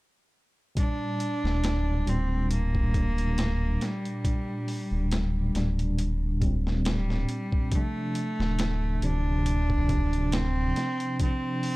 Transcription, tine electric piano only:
0.75 A#2 G3
0.79 D4
2.07 A#2 G3 D4
2.93 A#2 G3
2.97 D4
4.25 A#2 G3 D4
5.55 A#2 G3 D4
6.40 A#2 G3
6.45 C4
7.71 C3 F3
7.75 D4
9.02 C3 F3 D4
9.88 C3 F3
9.92 D4
11.19 C3 F3 D4

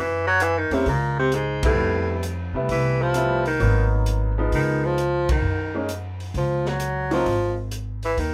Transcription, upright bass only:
Already playing: F#2
0.70 E2
0.86 C#2
1.76 F2
2.53 C3
2.69 C2
3.60 G#1
4.52 C#2
5.42 F#2
6.34 C#2
7.26 G#1
8.17 D#2

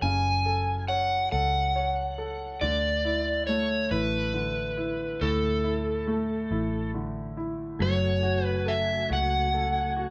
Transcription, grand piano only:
Already playing: A4 C#5
0.03 C#3
0.46 A4
0.89 C#5
1.32 A4
1.76 C#5
2.18 A4
2.62 D3
3.05 E4
3.49 A3
3.91 E4
4.34 D3
4.77 E4
5.21 A2
5.64 E4
6.07 A3
6.51 E4
6.94 D3
7.37 E4
7.80 F#3
8.23 F#4
8.66 A4
9.10 F#4
9.54 A4
9.97 F#4

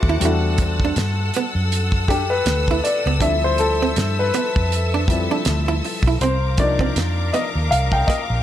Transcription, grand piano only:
Already playing: A3 D4 F#4 C5 D5 E5
0.20 G3 A3 D4 F#4
2.09 G4
2.30 B4
2.84 D5
3.19 F3 G3 C4 E4 E5
3.44 C5
3.59 A4
4.19 B4
5.07 F3 G3 C4 E4
6.22 C5
6.58 F3 A#3 D4 D#4 D5
7.33 D#5
7.71 F5
7.93 G5
8.07 D#5

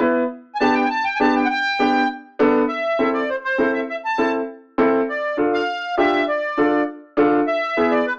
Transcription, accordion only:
0.55 G#5
0.60 A5
0.74 G5
0.86 G#5
0.90 A5
1.05 G5
1.16 G#5
1.20 A5
1.36 G5
1.45 F#5
1.50 G5
2.69 E5
3.14 D5
3.29 C5
3.44 C5
3.74 E5
3.90 E5
4.05 A5
5.10 D5
5.54 F5
5.97 E5
6.28 D5
7.47 E5
7.91 D5
8.06 B4

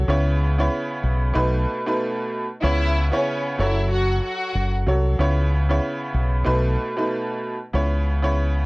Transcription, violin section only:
2.63 E4 E5
3.13 C#4 C#5
3.60 E4 E5
3.92 F#4 F#5
4.24 F#4 F#5

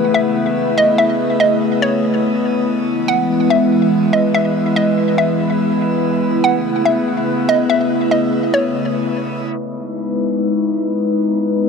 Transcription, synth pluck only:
Already playing: F#5
0.14 E5
0.78 D#5
0.98 E5
1.40 D#5
1.82 C#5
3.08 F#5
3.50 E5
4.13 D#5
4.34 E5
4.76 D#5
5.18 E5
6.44 F#5
6.85 E5
7.49 D#5
7.70 E5
8.11 D#5
8.54 C#5

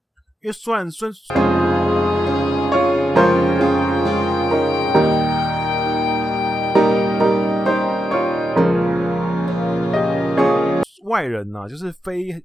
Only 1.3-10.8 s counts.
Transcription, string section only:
Already playing: G#3 F4
1.36 F2 C#3 G#4
3.17 G5
4.95 A#2 G3 D#4
6.75 C#4
8.57 A#2 A#3 F4

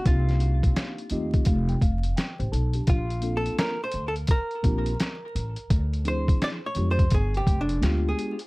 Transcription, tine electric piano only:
0.05 A#3 C4 D4 D#4 G4
1.11 A3 C4 D#4 F4 G4 D#5
1.47 F5
1.69 G5
1.82 F5
2.17 G5
2.39 G4 C5
2.52 D#4 A4 A5
2.75 D4 G4
3.21 A#3 C4 D4 F4 A4
4.63 A#3 C4 D4 F4 G4
6.04 F3 C4 D4 E4 G#4
6.75 G#3 B3 D4 F4 G4
7.81 G#3 B3 D4 F4 G4

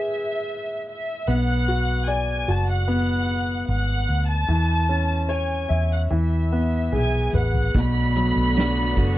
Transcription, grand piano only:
Already playing: G#3 E4 G#4 B4
1.28 B3
1.68 F#4
2.08 D5
2.48 F#4
2.88 B3
4.49 E3
4.89 C#4
5.29 C#5
5.69 E5
6.10 E3
6.52 B3
6.92 G#4
7.34 B4
7.75 B2
8.16 F#3
8.57 D4
8.97 F#4

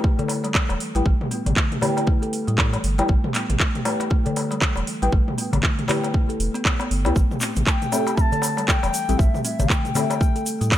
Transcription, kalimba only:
0.04 A3
0.19 A4
0.45 G3
0.70 E3
0.95 G3
1.06 A3
1.31 B3
1.56 A3
1.81 A3
2.07 A3
2.22 A4
2.47 G3
2.73 E3
2.98 G3
3.08 A3
3.34 B3
3.59 A3
3.85 A3
4.10 A3
4.26 A4
4.51 G3
4.77 E3
5.02 G3
5.12 A3
5.38 B3
5.63 A3
5.88 A3
6.14 A3
6.29 A4
6.54 B3
6.80 B3
7.05 B3
7.16 A3
7.41 C4
7.67 A3
7.92 A3
8.17 A3
8.33 A4
8.58 G3
8.83 E3
9.09 G3
9.19 A3
9.44 C4
9.70 A3
9.95 A3
10.21 A3
10.36 A4
10.61 G3

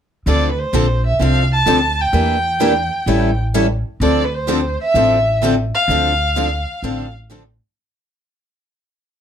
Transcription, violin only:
0.28 D5
0.51 B4
0.59 C5
1.06 E5
1.23 F5
1.53 A5
2.01 G5
4.03 D5
4.24 B4
4.34 C5
4.81 E5
5.74 F5

